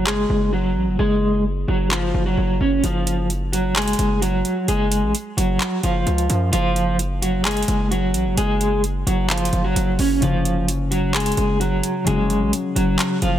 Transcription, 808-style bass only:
Already playing: F#1
0.30 F#1
0.76 A1
0.88 F#1
0.99 F#1
1.68 F#1
2.14 F#1
2.38 F#1
2.61 F#1
2.84 F#1
3.99 F#1
4.68 F#1
5.03 A1
5.37 F#1
5.84 F#1
6.07 C#2
6.30 F#2
6.53 F#1
7.68 F#1
8.14 A1
8.26 F#1
8.38 F#1
9.07 F#1
9.53 F#1
9.76 F#1
9.99 F#1
10.22 F#1
11.38 F#1
12.07 F#1
12.41 A1
12.76 F#1
13.22 F#1

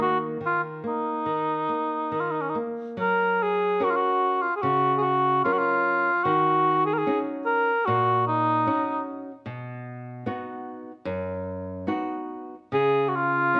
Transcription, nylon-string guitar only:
Already playing: D#3
0.00 A#3
0.41 D#3
0.84 A#3
1.26 D#3
1.69 A#3
2.12 D#3
2.55 A#3
2.97 F#3
3.80 C#4 F#4 A#4
4.63 C#3
5.45 F#3 C#4 A#4
6.25 D#3
7.07 C#4 D#4 F#4
7.87 A#2
8.66 C#4 D#4 F#4
9.46 B2
10.26 B3 D#4 F#4
11.05 F#2
11.87 B3 D#4 F#4
12.72 C#3
13.54 C#4 D#4 F4

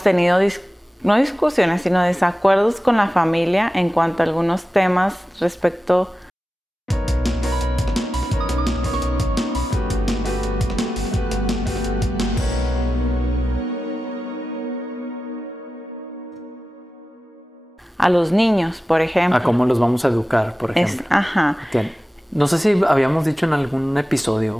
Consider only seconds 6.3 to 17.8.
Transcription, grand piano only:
6.88 B3 D#4 A#4
6.93 C#5
7.42 B3 D#4 A#4 C#5
8.29 B3 D#4 A#4
8.34 C#5
8.83 B3 D#4 A#4 C#5
9.70 A3 F#4 G4
9.75 B4
10.25 A3 F#4 G4 B4
11.12 A3 F#4 G4
11.16 B4
11.66 A3 F#4 G4 B4
12.34 B3 D#4
12.38 A#4 C#5

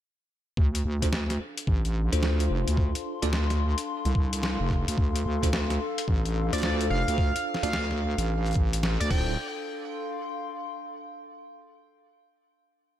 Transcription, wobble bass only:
0.57 D2
0.85 D2
1.67 A1
2.13 D2
2.50 F1
2.68 D2
3.23 D2
4.05 C2
4.15 C2
4.60 F1
4.88 D2
4.98 D2
5.26 D2
6.08 A1
6.53 D2
6.90 F1
7.08 D2
7.63 D2
8.18 A1
8.55 A1
9.01 D2
9.11 D1

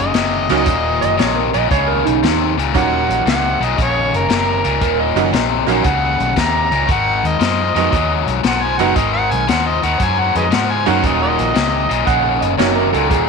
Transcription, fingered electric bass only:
0.00 F#1
0.15 F#1
0.50 C#2
0.67 D#1
1.03 F#1
1.19 A#1
1.55 A#1
1.71 C#2
2.07 B1
2.23 D#2
2.58 C#2
2.75 D#1
3.09 A#1
3.26 C#2
3.60 B1
3.78 A#1
4.13 F#1
4.30 F#1
4.65 C#2
4.81 D#1
5.16 F#1
5.33 A#1
5.68 A#1
5.85 C#2
6.20 B1
6.37 D#2
6.72 C#2
6.89 G#1
7.24 D#2
7.40 F#2
7.75 F2
7.93 D#2
8.27 B1
8.44 B1
8.80 F#1
8.96 G#1
9.32 B1
9.48 D#2
9.83 D#2
10.00 F#2
10.35 F2
10.52 G#2
10.87 F#2
11.04 D#1
11.39 A#1
11.56 C#2
11.91 B1
12.07 A#1
12.43 F#1
12.59 F#1
12.94 C#2
13.11 D#1

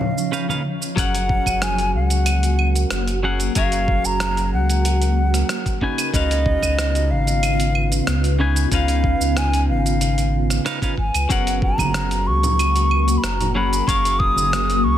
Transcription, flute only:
Already playing: F5
0.99 F#5
1.63 G#5
1.96 F#5
3.56 F5
4.06 A#5
4.54 F#5
6.14 D#5
7.11 F5
8.73 F5
9.37 G#5
9.69 F5
10.99 G#5
11.31 F#5
11.64 A#5
12.27 C#6
13.18 B5
13.24 A#5
13.56 B5
13.88 C#6
14.19 D#6
14.84 C#6

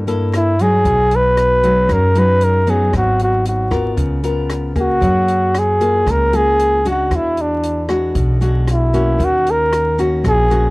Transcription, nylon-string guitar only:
Already playing: G2
0.07 A#3 E4 A4
0.60 F#3 G#3 D#4
0.85 B2
1.63 F#3 G#3 D#4
1.88 F#2
2.15 F#3 G#3 D#4
2.67 F#3 B3 D#4
2.93 G#2
3.71 B3 F4 A#4
3.97 C#3
4.23 B3 F4 A#4
4.75 A#3 G#4
5.01 F#3
5.81 A#3 F4 G#4
6.07 C#3
6.33 A#3 F4 G#4
6.85 G#3 D4 F#4
7.11 E3
7.88 G#3 D4 F#4
8.15 B2
8.41 G#3 D4 F#4
8.93 A#3 C#4 F#4
9.18 D#3
9.98 A#3 C#4 F#4
10.25 A#2
10.50 A#3 C#4 F#4

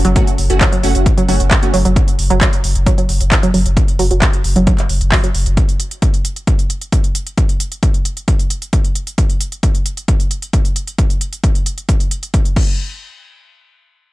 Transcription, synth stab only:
0.16 A3 C#4 F#4
0.50 A3 C#4 F#4
0.83 A3 C#4 F#4
1.29 A3 C#4 F#4
1.63 A3 C#4 F#4

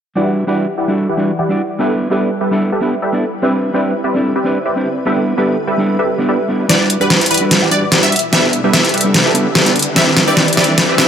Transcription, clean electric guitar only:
0.16 G3 D4 E4 F#4 B4
0.47 G3 D4 E4 F#4 B4
0.88 G3 D4 E4 F#4 A4
1.17 G3 D4 E4 F#4 B4
1.49 G3 D4 E4 F#4 D5
1.79 G3 B3 D4 E4 B4
2.10 G3 B3 D4 E4 B4
2.51 G3 B3 D4 E4 A4
2.81 G3 B3 D4 E4 B4
3.12 G3 B3 D4 E4 D5
3.42 G3 C4 D4 E4 B4
3.74 G3 C4 D4 E4 B4
4.14 G3 C4 D4 E4 A4
4.44 G3 C4 D4 E4 B4
4.76 G3 C4 D4 E4 C5
5.05 G3 B3 D4 E4 B4
5.37 G3 B3 D4 E4 B4
5.78 G3 B3 D4 E4 A4
6.18 G3 B3 D4 E4 B4
6.48 G3 B3 D4 E4 B4
6.69 G3 D4 E4 F#4 B4
7.00 G3 D4 E4 F#4 B4
7.41 G3 D4 E4 F#4 A4
7.71 G3 D4 E4 F#4 B4
8.02 G3 D4 E4 F#4 D5
8.32 G3 B3 D4 E4 B4
8.63 G3 B3 D4 E4 B4
9.04 G3 B3 D4 E4 A4
9.34 G3 B3 D4 E4 B4
9.65 G3 B3 D4 E4 D5
9.95 G3 C4 D4 E4 B4
10.27 G3 C4 D4 E4 B4
10.67 G3 C4 D4 E4 A4
10.97 G3 C4 D4 E4 B4

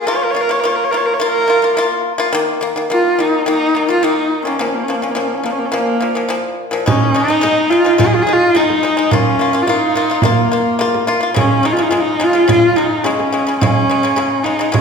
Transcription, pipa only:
0.07 A#3 F4
0.35 A#3 F4
0.49 A#3 F4
0.64 A#3 F4
0.93 A#3 F4
1.20 A#3 F4
1.48 A#3 F4
1.62 A#3 F4
1.77 A#3 F4
2.18 A#3 F4
2.33 D#3 A#3
2.61 D#3 A#3
2.76 D#3 A#3
2.90 D#3 A#3
3.19 D#3 A#3
3.46 D#3 A#3
3.75 D#3 A#3
3.89 D#3 A#3
4.03 D#3 A#3
4.45 D#3 A#3
4.59 A#2 F3
4.88 A#2 F3
5.02 A#2 F3
5.15 A#2 F3
5.43 A#2 F3
5.72 A#2 F3
6.00 A#2 F3
6.15 A#2 F3
6.29 A#2 F3
6.71 A#2 F3
6.86 G#3 D#4
7.14 G#3 D#4
7.28 G#3 D#4
7.41 G#3 D#4
7.71 G#3 D#4
7.84 G#3 D#4
7.98 G#3 D#4
8.27 G#3 D#4
8.55 G#3 D#4
8.83 G#3 D#4
8.97 G#3 D#4
9.11 A#3 F4
9.39 A#3 F4
9.53 A#3 F4
9.67 A#3 F4
9.95 A#3 F4
10.10 A#3 F4
10.23 A#3 F4
10.52 A#3 F4
10.79 A#3 F4
11.07 A#3 F4
11.21 A#3 F4
11.34 C#3 G#3
11.63 C#3 G#3
11.77 C#3 G#3
11.91 C#3 G#3
12.20 C#3 G#3
12.33 C#3 G#3
12.48 C#3 G#3
12.76 C#3 G#3
13.04 C#3 G#3
13.32 C#3 G#3
13.47 C#3 G#3
13.61 C#3 G#3
13.89 C#3 G#3
14.03 C#3 G#3
14.16 C#3 G#3
14.44 C#3 G#3
14.59 C#3 G#3
14.72 C#3 G#3

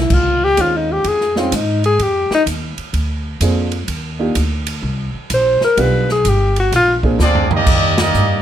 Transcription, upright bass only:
0.10 C#2
0.57 D#2
1.04 F2
1.52 G#2
1.99 F2
2.30 muted upright bass stroke
2.46 D#2
2.78 muted upright bass stroke
2.93 D2
3.40 F2
3.88 D#2
4.36 D2
4.83 C2
5.14 muted upright bass stroke
5.30 A#1
5.62 muted upright bass stroke
5.77 B1
6.25 G1
6.72 A#1
7.19 D2
7.66 D#2
8.14 G2

